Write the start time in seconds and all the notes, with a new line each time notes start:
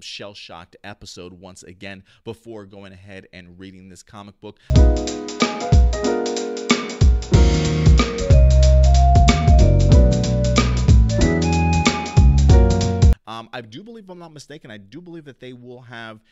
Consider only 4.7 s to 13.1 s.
Already playing: D#5
4.73 G#3 B3 D#4 F4, kick, closed hi-hat
4.78 B4
4.97 closed hi-hat
5.07 closed hi-hat
5.28 closed hi-hat
5.40 D#5 G#5, cross-stick, closed hi-hat
5.60 B4 F5, closed hi-hat
5.72 kick, closed hi-hat
5.93 G#4 D#5, closed hi-hat
6.02 G#3 B3 D4 F4, closed hi-hat
6.07 A#4
6.26 closed hi-hat
6.37 closed hi-hat
6.57 closed hi-hat
6.70 cross-stick, closed hi-hat
6.90 closed hi-hat
7.01 kick, closed hi-hat
7.22 closed hi-hat
7.32 D#2 F#3 C4 D#4 F4, kick, closed hi-hat, crash, maracas
7.36 A#4
7.54 closed hi-hat, high conga, maracas
7.65 closed hi-hat, high conga, low conga, maracas
7.86 kick, closed hi-hat, maracas
7.98 A#4, cross-stick, closed hi-hat, maracas
8.18 C#5, muted upright bass stroke, closed hi-hat, maracas
8.30 C2 D#5, kick, closed hi-hat, low conga, maracas
8.51 closed hi-hat, maracas
8.63 closed hi-hat, maracas
8.83 F5, closed hi-hat, maracas
8.94 F5, closed hi-hat, maracas
9.15 kick, closed hi-hat, high conga, maracas
9.28 D#2, cross-stick, closed hi-hat, high conga, maracas
9.48 D#5, kick, closed hi-hat, maracas
9.58 F#1 F#3 C4 D#4 F4 A#4 D5, closed hi-hat, low conga, maracas
9.79 closed hi-hat, maracas
9.89 B1 A3 B3 C#4 F#4, kick, closed hi-hat, maracas
9.94 B4
9.98 D4
10.11 closed hi-hat, high conga, maracas
10.24 closed hi-hat, high conga, low conga, maracas
10.44 closed hi-hat, maracas
10.56 cross-stick, closed hi-hat, maracas
10.77 closed hi-hat, maracas
10.88 A1, kick, closed hi-hat, low conga, maracas
11.09 D5, closed hi-hat, maracas
11.18 E2 F#3 B3 D4 E4 E5, closed hi-hat, maracas
11.23 G#4
11.42 G#5, closed hi-hat, maracas
11.53 closed hi-hat, maracas
11.73 closed hi-hat, high conga, maracas
11.86 cross-stick, closed hi-hat, high conga, maracas
12.06 closed hi-hat, maracas
12.16 C#2, kick, closed hi-hat, low conga, maracas
12.38 closed hi-hat, maracas
12.49 F#2 A#3 C#4 F4 F#4, kick, closed hi-hat, maracas
12.53 A#4
12.70 closed hi-hat, high conga, maracas
12.81 closed hi-hat, high conga, low conga, maracas
13.02 kick, closed hi-hat, maracas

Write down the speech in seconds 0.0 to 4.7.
shell shocked episode once again before going ahead and reading this comic book.